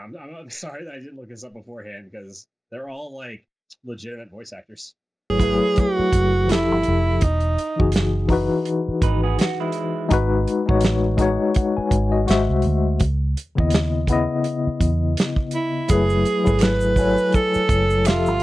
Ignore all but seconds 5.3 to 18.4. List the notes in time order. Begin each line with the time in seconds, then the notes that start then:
Already playing: G#1 F#3 A3 E4 G#4 A4 B4 C#5
5.39 F#3 A3 E4 G#4, kick, closed hi-hat
5.44 B4
5.76 F#4, kick, closed hi-hat
5.99 muted fingered electric bass stroke
6.13 F#1, kick, closed hi-hat
6.47 F3 E4 G4, closed hi-hat
6.51 F1 E4 A4, snare
6.72 G1
6.83 closed hi-hat
6.88 F1
7.21 E1 D#4, kick, closed hi-hat
7.40 closed hi-hat
7.58 closed hi-hat
7.76 E3 D#4 F#4, kick
7.81 F#1 G#4
7.92 snare, closed hi-hat
8.28 E3 D#4 F#4, kick, open hi-hat
8.33 B4
8.65 closed hi-hat
8.88 muted fingered electric bass stroke
9.02 G#1 D#4 B4, kick, closed hi-hat
9.23 B3 G#4
9.39 F#4, snare, closed hi-hat
9.60 G#3 E4
9.72 closed hi-hat
10.09 G#1 G#3 D#4 F#4, kick, closed hi-hat
10.13 B4
10.48 closed hi-hat
10.66 A1 G#3 D#4 F#4, kick
10.71 C#5
10.81 snare, closed hi-hat
11.17 G#3 D#4 F#4, kick, closed hi-hat
11.22 C#5
11.54 F#5, kick, closed hi-hat
11.77 B4 G#5, muted fingered electric bass stroke
11.91 G#1, kick, closed hi-hat
12.12 F#4 D#5
12.26 G#1 G#3 F#4 C5, closed hi-hat
12.30 E5, snare
12.49 C2
12.62 D2, closed hi-hat
13.00 C#2, kick, closed hi-hat
13.37 closed hi-hat
13.55 C#3 B3 E4, kick
13.59 D#2 D#5
13.70 snare, closed hi-hat
14.07 C#3 B3 E4, kick, closed hi-hat
14.12 D#5
14.44 closed hi-hat
14.67 muted fingered electric bass stroke
14.81 E2, kick, closed hi-hat
15.17 snare, closed hi-hat
15.36 kick
15.51 E4, closed hi-hat
15.88 F#1 F#3 A3 E4 G#4, kick, closed hi-hat, shaker
15.93 B4
16.10 shaker
16.25 closed hi-hat, shaker
16.44 G#1 F#3 E4 G#4 A4, kick, shaker
16.48 B4
16.59 B4, finger snap, snare, closed hi-hat, shaker
16.81 shaker
16.96 F#3 E4 A4 G#5, kick, open hi-hat, shaker
17.01 C#5
17.18 shaker
17.32 A4, kick, closed hi-hat, shaker
17.54 muted fingered electric bass stroke, shaker
17.69 F#1, kick, closed hi-hat, shaker
17.90 shaker
18.05 F1 F3 F4 G4 E5, finger snap, snare, closed hi-hat, shaker
18.10 A4
18.26 G1, shaker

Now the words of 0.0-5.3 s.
I'm, I'm, I'm sorry that I didn't look this up beforehand because they're all like legitimate voice actors.